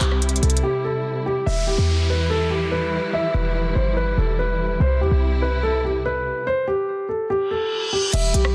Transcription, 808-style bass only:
0.01 C2
0.43 C2
1.47 E1
1.78 E2
3.34 E1
3.76 G1
4.18 E1
4.80 C2
5.01 E2
5.11 C2
8.14 E1
8.34 B1

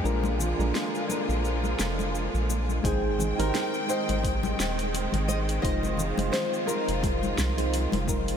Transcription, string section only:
Already playing: G#3 A#3
0.04 D3 F3 F4
2.84 G#3 C4 G5
5.64 F3 F4

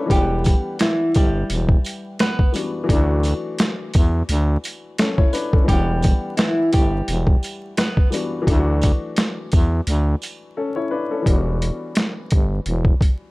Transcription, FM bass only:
0.10 E1
1.16 G1
1.50 E1
2.89 D2
3.95 E2
4.29 D2
5.68 E1
6.74 G1
7.08 E1
8.47 D2
9.53 E2
9.87 D2
11.26 E1
12.32 G1
12.66 E1

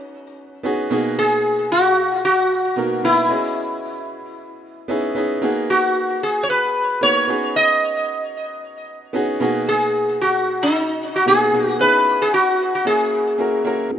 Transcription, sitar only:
Already playing: C#4
1.19 G#4
1.72 F#4
2.25 F#4
3.05 E4
5.70 F#4
6.23 G#4
6.43 C#5
6.50 B4
7.03 C#5
7.56 D#5
9.69 G#4
10.21 F#4
10.63 D#4
11.16 F#4
11.28 G#4
11.81 B4
12.22 G#4
12.34 F#4
12.75 F#4
12.87 G#4

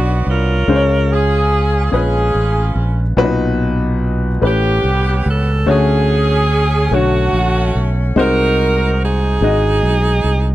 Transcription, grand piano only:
Already playing: B2 B3 D4 F#4 C#5 D5
0.68 C#3 G#3 C#4 F4 C5
0.76 C#5
1.92 G#3 C#4 F4 B4
3.17 A#2 B2 C#4 F#4 B4
3.24 D#4
4.41 A2 A3 C#4 G4 B4
5.66 D3 A3 C#4 F#4 C#5
6.92 D3 A3 F#4 C#5
8.16 C3 G#3 D#4 F#4 C5
9.42 G#3 D#4 F#4 D#5

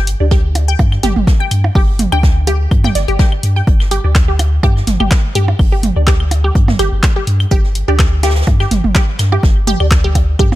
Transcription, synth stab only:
0.20 D4 G4 D5
2.12 D4 G4 D5
4.04 D4 G4 D5
5.96 D4 G4 D5
7.88 D4 G4 D5
9.80 D4 G4 D5

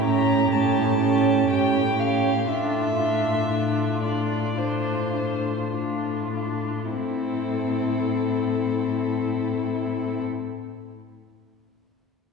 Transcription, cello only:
Already playing: A2
0.51 A2
1.49 A2
2.48 A2
3.51 A2
4.57 A2
5.72 A2
6.95 A2

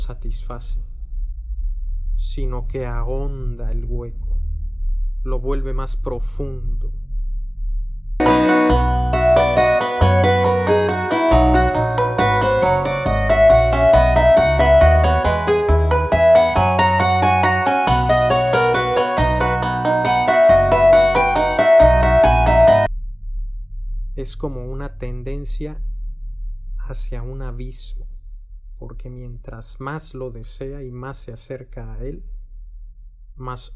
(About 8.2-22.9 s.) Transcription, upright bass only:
Already playing: B1
8.69 B1
10.01 F#2
11.31 B1
11.75 A#1
12.19 G#1
12.62 F#1
13.06 G#1
13.50 A#1
13.93 B1
14.38 C#2
14.82 D#2
15.25 E2
15.69 D#2
16.12 E2
16.56 F#2
17.87 B1
19.18 B1
20.49 F#1
21.81 B1
22.24 A#1
22.68 G#1

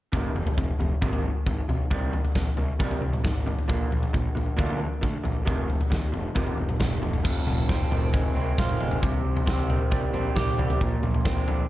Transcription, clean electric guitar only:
0.12 F2 C3 D#3
0.35 F2 C3
0.58 F2 C3
0.80 F2 C3
1.02 F2 C3 D#3
1.23 F2 C3
1.46 F2 C3
1.69 F2 C3
1.91 C3 D#3 G3
2.14 C3 D#3
2.36 C3 D#3
2.58 C3 D#3
2.79 C3 D#3 G3
3.02 C3 D#3
3.24 C3 D#3
3.46 C3 D#3
3.68 A#2 D3 A#3
3.91 A#2 D3
4.13 A#2 D3
4.35 A#2 D3
4.57 A#2 D3 A#3
4.79 A#2 D3
5.01 A#2 D3
5.24 A#2 D3
5.45 F2 C3 D#3
5.68 F2 C3
5.90 F2 C3
6.12 F2 C3
6.35 F2 C3 D#3
6.57 F2 C3
6.80 F2 C3
7.02 F2 C3
7.24 F2
7.69 C4
7.91 D#3
8.13 G#3
8.35 C4
8.58 F4
8.80 G#3
9.02 C3
9.46 C4
9.70 D#3
9.91 G3
10.13 C4
10.35 G4
10.58 G3
10.81 A#2
11.25 C4
11.48 D3

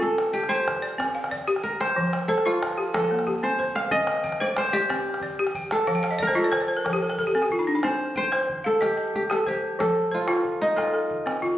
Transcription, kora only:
0.02 A4
0.33 G4
0.49 C5
1.63 A#4
1.80 C5
2.28 A4
2.46 F4
2.94 A4
3.43 C5
3.75 F5
3.91 D#5
4.41 D5
4.58 C5
4.73 G4
5.72 A4
6.22 A#4
6.39 A4
7.84 C5
8.17 C5
8.66 A4
8.82 G4
9.16 G4
9.32 A4
9.48 G4
9.80 A4
10.14 F4
10.62 D#4
10.77 F4

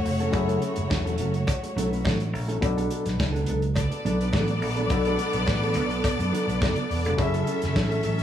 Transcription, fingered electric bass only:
0.04 F1
0.34 F#1
0.77 F#1
0.91 E1
1.19 F#1
1.76 B1
2.06 A1
2.33 A#1
2.62 B1
3.06 B1
3.20 C#2
3.49 C#2
4.05 B1
4.34 A1
4.62 A#1
4.90 B1
5.34 B1
5.48 A1
5.75 B1
6.04 B2
6.19 F#2
6.48 B1
6.62 F#1
6.90 E1
7.06 F1
7.18 F#1
7.63 F#1
7.76 A1
8.05 A1

